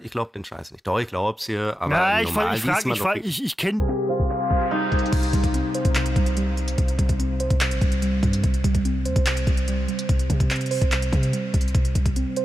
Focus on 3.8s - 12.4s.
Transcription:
3.80 4.30 C3 medium
3.80 4.51 G3 loud
3.80 3.88 C4 medium
3.80 4.09 F4 medium
3.80 3.95 G#4 medium
3.80 5.07 A#4 medium
3.80 4.09 C5 medium
3.80 4.72 C5 medium
3.88 4.92 C4 medium
3.88 6.24 G4 medium
3.88 clap medium
3.94 closed hi-hat medium
3.99 closed hi-hat medium
4.04 closed hi-hat medium
4.09 6.61 F4 medium
4.09 5.12 C5 medium
4.09 closed hi-hat medium
4.19 kick loud
4.19 closed hi-hat medium
4.30 5.12 C3 medium
4.30 clap loud
4.40 closed hi-hat medium
4.50 4.70 G3 medium
4.50 kick loud
4.50 closed hi-hat soft
4.61 closed hi-hat medium
4.71 4.90 G3 medium
4.71 7.42 D#4 medium
4.71 closed hi-hat medium
4.91 5.12 G3 medium
4.91 kick medium
4.91 closed hi-hat medium
4.99 closed hi-hat medium
5.06 closed hi-hat soft
5.13 5.32 C2 loud
5.13 5.94 C3 medium
5.13 kick loud
5.13 closed hi-hat medium
5.13 crash loud
5.23 closed hi-hat medium
5.33 5.63 C2 loud
5.33 6.14 G3 medium
5.33 kick medium
5.33 closed hi-hat medium
5.44 kick loud
5.44 closed hi-hat medium
5.54 6.57 C4 medium
5.54 closed hi-hat medium
5.74 6.78 C5 medium
5.74 closed hi-hat medium
5.85 6.15 C2 loud
5.85 kick loud
5.85 closed hi-hat medium
5.95 6.76 C3 medium
5.95 clap loud
5.95 closed hi-hat medium
6.06 closed hi-hat medium
6.16 6.76 C2 loud
6.16 6.36 G3 medium
6.16 kick loud
6.16 closed hi-hat medium
6.26 closed hi-hat medium
6.37 6.56 G3 medium
6.37 closed hi-hat medium
6.57 6.98 G3 medium
6.57 closed hi-hat soft
6.68 closed hi-hat medium
6.77 6.98 C2 loud
6.77 7.60 C3 medium
6.77 kick loud
6.77 closed hi-hat medium
6.88 closed hi-hat medium
6.99 7.48 C2 loud
6.99 7.80 G3 medium
6.99 kick medium
6.99 closed hi-hat medium
7.09 kick loud
7.09 closed hi-hat medium
7.19 8.23 C4 medium
7.19 closed hi-hat medium
7.40 8.44 C5 loud
7.40 closed hi-hat medium
7.50 7.73 C2 loud
7.50 kick loud
7.50 closed hi-hat medium
7.61 8.43 C3 medium
7.61 clap loud
7.61 closed hi-hat medium
7.71 7.81 A#1 loud
7.71 closed hi-hat medium
7.81 8.21 C2 loud
7.81 8.01 G3 medium
7.81 kick loud
7.81 closed hi-hat soft
7.92 closed hi-hat medium
8.02 8.22 G3 medium
8.02 closed hi-hat medium
8.23 8.43 G2 loud
8.23 8.44 G3 medium
8.23 kick loud
8.23 closed hi-hat soft
8.33 closed hi-hat medium
8.44 8.63 C2 loud
8.44 9.25 C3 medium
8.44 kick loud
8.44 closed hi-hat medium
8.54 closed hi-hat medium
8.64 9.07 C2 loud
8.64 9.46 G3 medium
8.64 kick medium
8.64 closed hi-hat medium
8.75 kick loud
8.75 closed hi-hat medium
8.85 9.88 C4 medium
8.85 closed hi-hat medium
9.05 9.15 D#2 loud
9.05 10.09 C5 loud
9.05 closed hi-hat medium
9.16 9.46 C2 loud
9.16 kick loud
9.16 closed hi-hat medium
9.26 10.08 C3 medium
9.26 clap loud
9.26 closed hi-hat medium
9.37 closed hi-hat medium
9.47 9.87 C2 loud
9.47 9.67 G3 medium
9.47 kick loud
9.47 closed hi-hat medium
9.57 closed hi-hat medium
9.68 9.87 G3 loud
9.68 closed hi-hat medium
9.88 10.28 G3 medium
9.88 closed hi-hat soft
9.99 closed hi-hat medium
10.09 10.29 C2 loud
10.09 10.91 C3 medium
10.09 kick loud
10.09 closed hi-hat medium
10.19 closed hi-hat medium
10.30 10.79 C3 loud
10.30 11.11 G3 medium
10.30 kick medium
10.30 closed hi-hat medium
10.40 kick loud
10.40 closed hi-hat medium
10.51 11.54 C4 medium
10.51 clap medium
10.51 closed hi-hat medium
10.56 closed hi-hat medium
10.61 closed hi-hat medium
10.66 closed hi-hat medium
10.71 11.74 C5 medium
10.71 open hi-hat medium
10.81 11.11 C2 medium
10.81 kick loud
10.81 closed hi-hat medium
10.92 11.74 C3 medium
10.92 clap loud
10.92 closed hi-hat medium
11.02 closed hi-hat medium
11.13 11.32 C3 loud
11.13 11.32 G3 medium
11.13 kick loud
11.13 closed hi-hat soft
11.23 closed hi-hat medium
11.33 11.52 G3 medium
11.33 closed hi-hat medium
11.53 11.74 C2 loud
11.53 11.74 G3 medium
11.53 kick medium
11.53 closed hi-hat medium
11.61 closed hi-hat medium
11.68 closed hi-hat soft
11.75 11.94 C2 loud
11.75 12.45 C3 medium
11.75 kick loud
11.75 closed hi-hat medium
11.85 closed hi-hat medium
11.95 12.25 C2 loud
11.95 12.45 G3 medium
11.95 kick medium
11.95 closed hi-hat medium
12.06 kick loud
12.06 closed hi-hat medium
12.16 12.45 C4 medium
12.16 closed hi-hat medium
12.36 12.45 C5 loud
12.36 closed hi-hat medium

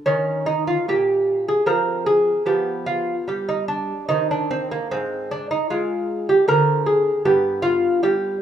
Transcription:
0.06 0.71 D#3 medium
0.06 0.45 C#4 medium
0.46 0.66 D#4 medium
0.67 0.87 F4 medium
0.88 1.51 A#2 medium
0.88 1.45 G4 medium
1.48 1.66 G#4 medium
1.66 2.31 F3 medium
1.66 2.43 C4 medium
1.66 2.04 A#4 medium
2.06 2.45 G#4 medium
2.46 3.12 F3 medium
2.46 4.05 B3 soft
2.46 2.86 G4 medium
2.86 3.26 F4 medium
3.28 3.93 G3 medium
3.28 3.49 G4 medium
3.49 3.68 D#4 medium
3.68 4.07 D4 medium
4.09 4.75 D#3 medium
4.09 4.49 C4 soft
4.09 4.29 D#4 medium
4.31 4.51 D4 medium
4.51 4.71 C4 medium
4.71 4.91 A#3 medium
4.91 5.55 G#2 medium
4.91 5.30 C4 medium
5.31 5.50 D4 medium
5.51 5.70 D#4 medium
5.70 6.32 G#3 medium
5.70 6.26 F4 medium
6.29 6.48 G4 medium
6.48 7.10 D3 medium
6.48 7.21 C4 soft
6.48 6.85 A#4 loud
6.86 7.23 G#4 medium
7.25 7.87 G2 medium
7.25 8.41 B3 medium
7.25 7.62 G4 medium
7.62 8.00 F4 loud
8.03 8.41 G3 medium
8.03 8.39 G4 medium

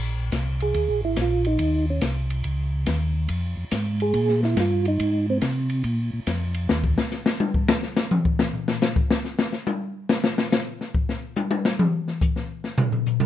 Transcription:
0.00 0.31 A#1 medium
0.32 0.73 C2 medium
0.32 kick soft
0.32 snare medium
0.32 hi-hat pedal medium
0.32 ride medium
0.60 1.01 G#4 medium
0.60 ride soft
0.74 0.88 D2 medium
0.74 kick soft
0.74 ride medium
0.89 1.03 A#1 medium
1.02 1.16 G#1 medium
1.02 1.18 E4 medium
1.16 1.58 A#1 medium
1.16 kick soft
1.16 snare medium
1.16 hi-hat pedal medium
1.16 ride medium
1.22 1.47 F4 medium
1.44 1.85 D#4 medium
1.44 ride soft
1.59 2.01 D#2 medium
1.59 kick soft
1.59 ride medium
1.90 2.03 C#4 medium
2.01 2.43 C2 medium
2.01 kick soft
2.01 snare medium
2.01 hi-hat pedal medium
2.01 ride medium
2.30 ride soft
2.44 2.86 C#2 medium
2.44 kick soft
2.44 ride medium
2.86 3.28 D#2 medium
2.86 kick soft
2.86 snare medium
2.86 hi-hat pedal medium
2.86 ride medium
3.29 3.56 F2 medium
3.29 kick soft
3.29 ride medium
3.57 3.64 F2 soft
3.71 4.13 G#2 loud
3.71 kick soft
3.71 snare medium
3.71 hi-hat pedal medium
3.71 ride medium
4.00 4.41 G#4 medium
4.00 ride soft
4.14 4.55 A#2 medium
4.14 kick soft
4.14 ride medium
4.29 snare soft
4.43 4.58 E4 medium
4.43 snare soft
4.57 4.98 G2 loud
4.57 4.86 F4 medium
4.57 kick soft
4.57 snare medium
4.57 hi-hat pedal soft
4.57 ride medium
4.85 5.26 D#4 medium
4.85 ride soft
5.00 5.41 G#2 medium
5.00 kick soft
5.00 ride medium
5.30 5.38 C4 medium
5.41 5.83 C3 medium
5.41 kick soft
5.41 snare medium
5.41 hi-hat pedal medium
5.41 ride medium
5.69 ride soft
5.84 6.11 A#2 medium
5.84 kick soft
5.84 ride medium
6.13 6.20 A#2 soft
6.26 6.68 F2 medium
6.26 kick soft
6.26 snare medium
6.26 hi-hat pedal medium
6.26 ride medium
6.54 ride medium
6.69 6.97 D#2 medium
6.69 snare loud
6.84 kick medium
6.98 snare medium
7.11 snare soft
7.11 hi-hat pedal medium
7.26 snare loud
7.40 high tom medium
7.54 kick medium
7.68 snare loud
7.82 snare soft
7.96 snare medium
7.96 hi-hat pedal medium
8.11 mid tom loud
8.25 kick medium
8.39 snare loud
8.54 floor tom soft
8.68 snare medium
8.82 snare loud
8.82 hi-hat pedal medium
8.96 kick medium
9.10 snare loud
9.25 snare soft
9.39 snare loud
9.53 snare medium
9.66 hi-hat pedal medium
9.66 high tom medium
10.09 snare loud
10.24 snare medium
10.38 snare medium
10.52 snare loud
10.52 hi-hat pedal medium
10.81 snare soft
10.95 kick medium
11.09 snare medium
11.36 hi-hat pedal medium
11.36 high tom medium
11.51 high tom medium
11.65 snare loud
11.79 mid tom loud
12.08 snare soft
12.21 kick medium
12.21 hi-hat pedal medium
12.36 snare soft
12.64 snare soft
12.78 floor tom loud
12.92 floor tom medium
13.06 floor tom soft
13.06 hi-hat pedal soft
13.20 floor tom loud

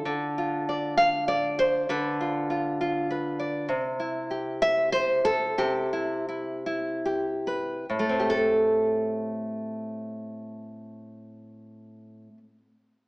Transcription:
0.00 0.38 F4 soft
0.05 1.88 D3 medium
0.38 1.86 F4 soft
0.69 0.97 D5 soft
0.97 1.28 F5 loud
1.28 2.19 D5 medium
1.59 1.89 C5 medium
1.89 3.69 D3 medium
1.89 3.09 B4 medium
2.21 2.49 F4 soft
2.50 2.80 F4 soft
2.81 3.66 F4 soft
3.10 3.72 B4 soft
3.39 3.65 D5 soft
3.69 5.53 C3 medium
4.00 5.92 E4 soft
4.31 5.58 G4 soft
4.62 4.92 E5 loud
4.92 5.24 C5 medium
5.25 6.28 A4 medium
5.58 7.84 C3 medium
5.58 7.04 G4 medium
5.93 6.27 E4 soft
6.29 6.65 E4 soft
6.66 7.84 E4 soft
7.06 7.85 G4 soft
7.47 7.85 B4 soft
7.90 12.28 A2 medium
7.99 12.37 A3 medium
8.09 12.47 C4 medium
8.19 12.58 G4 soft
8.30 12.64 A4 medium

